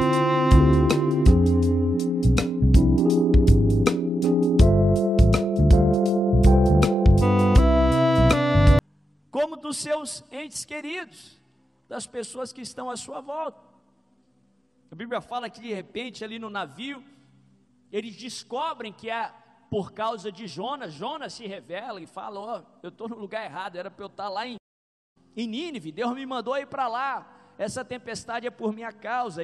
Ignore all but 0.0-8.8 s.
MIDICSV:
0, 0, Header, 1, 6, 480
1, 0, Start_track
1, 0, Tempo, 740741
1, 1059, Time_signature, 4, 2, 24, 8
1, 5695, End_track
2, 0, Start_track
2, 0, Title_t, "Tine electric piano"
2, 0, Program_c, 0, 4
2, 0, Control_c, 0, 64, 127
2, 0, Note_on_c, 0, 50, 67
2, 0, Note_on_c, 0, 60, 57
2, 0, Note_on_c, 0, 64, 58
2, 0, Note_on_c, 0, 65, 75
2, 245, Note_off_c, 0, 50, 0
2, 246, Note_off_c, 0, 60, 0
2, 249, Note_off_c, 0, 64, 0
2, 251, Note_off_c, 0, 65, 0
2, 336, Note_on_c, 0, 50, 73
2, 339, Note_on_c, 0, 60, 64
2, 344, Note_on_c, 0, 64, 67
2, 349, Note_on_c, 0, 65, 64
2, 391, Note_on_c, 0, 67, 71
2, 395, Note_off_c, 0, 65, 0
2, 816, Note_off_c, 0, 60, 0
2, 817, Note_off_c, 0, 50, 0
2, 817, Note_on_c, 0, 53, 70
2, 821, Note_off_c, 0, 64, 0
2, 823, Note_on_c, 0, 60, 69
2, 825, Note_on_c, 0, 62, 63
2, 827, Control_c, 0, 64, 0
2, 831, Note_on_c, 0, 68, 77
2, 845, Note_off_c, 0, 67, 0
2, 924, Control_c, 0, 64, 127
2, 1596, Note_off_c, 0, 53, 0
2, 1599, Note_off_c, 0, 60, 0
2, 1600, Note_off_c, 0, 62, 0
2, 1603, Note_off_c, 0, 68, 0
2, 1779, Note_on_c, 0, 53, 72
2, 1784, Note_on_c, 0, 60, 67
2, 1788, Note_on_c, 0, 62, 66
2, 1792, Note_on_c, 0, 64, 87
2, 1889, Note_off_c, 0, 53, 0
2, 1891, Note_off_c, 0, 60, 0
2, 1894, Note_off_c, 0, 62, 0
2, 1895, Note_off_c, 0, 64, 0
2, 1926, Note_on_c, 0, 53, 65
2, 1928, Note_on_c, 0, 60, 59
2, 1931, Note_on_c, 0, 62, 60
2, 1936, Note_on_c, 0, 67, 54
2, 1963, Note_off_c, 0, 67, 0
2, 1978, Note_on_c, 0, 68, 72
2, 2542, Note_off_c, 0, 53, 0
2, 2543, Note_off_c, 0, 60, 0
2, 2544, Note_off_c, 0, 62, 0
2, 2568, Note_off_c, 0, 68, 0
2, 2738, Note_on_c, 0, 53, 70
2, 2745, Note_on_c, 0, 60, 66
2, 2747, Note_on_c, 0, 62, 64
2, 2752, Note_on_c, 0, 68, 74
2, 2932, Note_off_c, 0, 53, 0
2, 2936, Note_off_c, 0, 60, 0
2, 2937, Note_off_c, 0, 62, 0
2, 2939, Note_off_c, 0, 68, 0
2, 2974, Note_on_c, 0, 55, 82
2, 2978, Note_on_c, 0, 65, 82
2, 2982, Note_on_c, 0, 69, 82
2, 2986, Note_on_c, 0, 72, 75
2, 2988, Control_c, 0, 64, 0
2, 2990, Note_on_c, 0, 76, 93
2, 3099, Control_c, 0, 64, 127
2, 3534, Note_off_c, 0, 55, 0
2, 3536, Note_off_c, 0, 65, 0
2, 3538, Note_off_c, 0, 69, 0
2, 3540, Note_off_c, 0, 72, 0
2, 3542, Note_off_c, 0, 76, 0
2, 3701, Note_on_c, 0, 55, 74
2, 3703, Note_on_c, 0, 65, 69
2, 3708, Note_on_c, 0, 69, 67
2, 3709, Note_on_c, 0, 72, 66
2, 3713, Note_on_c, 0, 77, 88
2, 4088, Note_off_c, 0, 55, 0
2, 4089, Note_off_c, 0, 65, 0
2, 4091, Note_off_c, 0, 69, 0
2, 4092, Note_off_c, 0, 72, 0
2, 4093, Note_off_c, 0, 77, 0
2, 4182, Note_on_c, 0, 55, 67
2, 4184, Note_on_c, 0, 65, 62
2, 4185, Note_on_c, 0, 69, 60
2, 4190, Note_on_c, 0, 71, 45
2, 4193, Note_on_c, 0, 79, 81
2, 4231, Note_on_c, 0, 72, 61
2, 4235, Note_off_c, 0, 71, 0
2, 4738, Note_off_c, 0, 55, 0
2, 4739, Note_off_c, 0, 65, 0
2, 4740, Note_off_c, 0, 69, 0
2, 4743, Note_off_c, 0, 79, 0
2, 4762, Note_off_c, 0, 72, 0
2, 4903, Note_on_c, 0, 48, 79
2, 4908, Control_c, 0, 64, 0
2, 4908, Note_on_c, 0, 60, 75
2, 4912, Note_on_c, 0, 71, 66
2, 4916, Note_on_c, 0, 76, 76
2, 5026, Control_c, 0, 64, 127
2, 5458, Note_off_c, 0, 48, 0
2, 5461, Note_off_c, 0, 60, 0
2, 5463, Note_off_c, 0, 71, 0
2, 5465, Note_off_c, 0, 76, 0
2, 5622, Note_on_c, 0, 48, 64
2, 5626, Note_on_c, 0, 60, 57
2, 5631, Note_on_c, 0, 71, 57
2, 5636, Note_on_c, 0, 74, 70
2, 5695, Note_off_c, 0, 48, 0
2, 5695, Note_off_c, 0, 60, 0
2, 5695, Note_off_c, 0, 71, 0
2, 5695, Note_off_c, 0, 74, 0
2, 5695, End_track
3, 0, Start_track
3, 0, Title_t, "Tenor saxophone"
3, 0, Program_c, 1, 66
3, 0, Note_on_c, 1, 60, 75
3, 797, Note_off_c, 1, 60, 0
3, 4673, Note_on_c, 1, 59, 67
3, 4915, Note_on_c, 1, 64, 86
3, 4924, Note_off_c, 1, 59, 0
3, 5393, Note_on_c, 1, 62, 78
3, 5403, Note_off_c, 1, 64, 0
3, 5695, Note_off_c, 1, 62, 0
3, 5695, End_track
4, 0, Start_track
4, 0, Title_t, "Fingered electric bass"
4, 0, Program_c, 2, 33
4, 341, Note_on_c, 2, 38, 77
4, 547, Note_off_c, 2, 38, 0
4, 824, Note_on_c, 2, 41, 71
4, 1236, Note_off_c, 2, 41, 0
4, 1456, Note_on_c, 2, 35, 74
4, 1532, Note_off_c, 2, 35, 0
4, 1698, Note_on_c, 2, 36, 82
4, 1899, Note_off_c, 2, 36, 0
4, 2262, Note_on_c, 2, 32, 77
4, 2468, Note_off_c, 2, 32, 0
4, 2984, Note_on_c, 2, 31, 85
4, 3189, Note_off_c, 2, 31, 0
4, 3369, Note_on_c, 2, 33, 61
4, 3449, Note_off_c, 2, 33, 0
4, 3621, Note_on_c, 2, 38, 76
4, 3821, Note_off_c, 2, 38, 0
4, 4100, Note_on_c, 2, 35, 64
4, 4175, Note_off_c, 2, 35, 0
4, 4182, Note_on_c, 2, 36, 71
4, 4306, Note_off_c, 2, 36, 0
4, 4339, Note_on_c, 2, 38, 67
4, 4414, Note_off_c, 2, 38, 0
4, 4581, Note_on_c, 2, 31, 70
4, 4656, Note_off_c, 2, 31, 0
4, 4673, Note_on_c, 2, 43, 76
4, 4874, Note_off_c, 2, 43, 0
4, 4904, Note_on_c, 2, 36, 76
4, 5109, Note_off_c, 2, 36, 0
4, 5300, Note_on_c, 2, 35, 70
4, 5375, Note_off_c, 2, 35, 0
4, 5539, Note_on_c, 2, 31, 77
4, 5695, Note_off_c, 2, 31, 0
4, 5695, End_track
5, 0, Start_track
5, 0, Title_t, "Muted fingered electric bass strokes"
5, 1555, Note_on_c, 9, 29, 39
5, 1620, Note_off_c, 9, 29, 0
5, 4432, Note_on_c, 9, 29, 34
5, 4497, Note_off_c, 9, 29, 0
5, 5392, Note_on_c, 9, 29, 39
5, 5457, Note_off_c, 9, 29, 0
5, 5695, End_track
6, 0, Start_track
6, 0, Title_t, "Drums"
6, 9, Note_on_c, 9, 42, 37
6, 74, Note_off_c, 9, 42, 0
6, 84, Note_on_c, 9, 42, 66
6, 149, Note_off_c, 9, 42, 0
6, 329, Note_on_c, 9, 42, 54
6, 334, Note_on_c, 9, 36, 72
6, 394, Note_off_c, 9, 42, 0
6, 399, Note_off_c, 9, 36, 0
6, 474, Note_on_c, 9, 42, 35
6, 538, Note_off_c, 9, 42, 0
6, 580, Note_on_c, 9, 42, 72
6, 587, Note_on_c, 9, 37, 96
6, 645, Note_off_c, 9, 42, 0
6, 652, Note_off_c, 9, 37, 0
6, 718, Note_on_c, 9, 42, 28
6, 783, Note_off_c, 9, 42, 0
6, 813, Note_on_c, 9, 42, 59
6, 818, Note_on_c, 9, 36, 83
6, 826, Note_on_c, 9, 37, 28
6, 878, Note_off_c, 9, 42, 0
6, 883, Note_off_c, 9, 36, 0
6, 891, Note_off_c, 9, 37, 0
6, 947, Note_on_c, 9, 42, 44
6, 1012, Note_off_c, 9, 42, 0
6, 1053, Note_on_c, 9, 42, 57
6, 1118, Note_off_c, 9, 42, 0
6, 1293, Note_on_c, 9, 42, 57
6, 1358, Note_off_c, 9, 42, 0
6, 1444, Note_on_c, 9, 42, 40
6, 1508, Note_off_c, 9, 42, 0
6, 1535, Note_on_c, 9, 42, 58
6, 1543, Note_on_c, 9, 37, 94
6, 1600, Note_off_c, 9, 42, 0
6, 1608, Note_off_c, 9, 37, 0
6, 1777, Note_on_c, 9, 36, 73
6, 1780, Note_on_c, 9, 42, 47
6, 1842, Note_off_c, 9, 36, 0
6, 1845, Note_off_c, 9, 42, 0
6, 1930, Note_on_c, 9, 42, 38
6, 1995, Note_off_c, 9, 42, 0
6, 2008, Note_on_c, 9, 42, 73
6, 2072, Note_off_c, 9, 42, 0
6, 2164, Note_on_c, 9, 36, 60
6, 2229, Note_off_c, 9, 36, 0
6, 2250, Note_on_c, 9, 42, 60
6, 2255, Note_on_c, 9, 36, 72
6, 2314, Note_off_c, 9, 42, 0
6, 2320, Note_off_c, 9, 36, 0
6, 2398, Note_on_c, 9, 42, 40
6, 2462, Note_off_c, 9, 42, 0
6, 2501, Note_on_c, 9, 42, 71
6, 2507, Note_on_c, 9, 37, 105
6, 2565, Note_off_c, 9, 42, 0
6, 2572, Note_off_c, 9, 37, 0
6, 2735, Note_on_c, 9, 42, 62
6, 2749, Note_on_c, 9, 37, 26
6, 2800, Note_off_c, 9, 42, 0
6, 2813, Note_off_c, 9, 37, 0
6, 2869, Note_on_c, 9, 42, 40
6, 2933, Note_off_c, 9, 42, 0
6, 2975, Note_on_c, 9, 42, 65
6, 2977, Note_on_c, 9, 36, 98
6, 3040, Note_off_c, 9, 42, 0
6, 3042, Note_off_c, 9, 36, 0
6, 3212, Note_on_c, 9, 42, 53
6, 3277, Note_off_c, 9, 42, 0
6, 3361, Note_on_c, 9, 42, 40
6, 3362, Note_on_c, 9, 36, 67
6, 3425, Note_off_c, 9, 42, 0
6, 3427, Note_off_c, 9, 36, 0
6, 3452, Note_on_c, 9, 42, 57
6, 3460, Note_on_c, 9, 37, 94
6, 3517, Note_off_c, 9, 42, 0
6, 3525, Note_off_c, 9, 37, 0
6, 3602, Note_on_c, 9, 42, 30
6, 3667, Note_off_c, 9, 42, 0
6, 3697, Note_on_c, 9, 36, 77
6, 3697, Note_on_c, 9, 42, 46
6, 3762, Note_off_c, 9, 36, 0
6, 3762, Note_off_c, 9, 42, 0
6, 3846, Note_on_c, 9, 42, 34
6, 3911, Note_off_c, 9, 42, 0
6, 3924, Note_on_c, 9, 42, 66
6, 3989, Note_off_c, 9, 42, 0
6, 4169, Note_on_c, 9, 42, 55
6, 4176, Note_on_c, 9, 36, 70
6, 4234, Note_off_c, 9, 42, 0
6, 4241, Note_off_c, 9, 36, 0
6, 4314, Note_on_c, 9, 42, 37
6, 4379, Note_off_c, 9, 42, 0
6, 4419, Note_on_c, 9, 42, 77
6, 4426, Note_on_c, 9, 37, 92
6, 4484, Note_off_c, 9, 42, 0
6, 4491, Note_off_c, 9, 37, 0
6, 4573, Note_on_c, 9, 36, 77
6, 4638, Note_off_c, 9, 36, 0
6, 4650, Note_on_c, 9, 42, 61
6, 4715, Note_off_c, 9, 42, 0
6, 4789, Note_on_c, 9, 42, 41
6, 4853, Note_off_c, 9, 42, 0
6, 4892, Note_on_c, 9, 42, 66
6, 4897, Note_on_c, 9, 36, 93
6, 4957, Note_off_c, 9, 42, 0
6, 4962, Note_off_c, 9, 36, 0
6, 5131, Note_on_c, 9, 42, 61
6, 5196, Note_off_c, 9, 42, 0
6, 5283, Note_on_c, 9, 42, 40
6, 5348, Note_off_c, 9, 42, 0
6, 5375, Note_on_c, 9, 42, 55
6, 5383, Note_on_c, 9, 37, 95
6, 5440, Note_off_c, 9, 42, 0
6, 5448, Note_off_c, 9, 37, 0
6, 5618, Note_on_c, 9, 36, 73
6, 5618, Note_on_c, 9, 42, 46
6, 5683, Note_off_c, 9, 36, 0
6, 5683, Note_off_c, 9, 42, 0
6, 5695, End_track
0, 0, End_of_file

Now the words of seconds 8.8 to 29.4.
como dos seus entes queridos, das pessoas que estão à sua volta. A Bíblia fala que de repente ali no navio, eles descobrem que é por causa de Jonas, Jonas se revela e fala: Ó, oh, eu estou no lugar errado, era para eu estar lá em em Nínive, Deus me mandou ir para lá. Essa tempestade é por minha causa.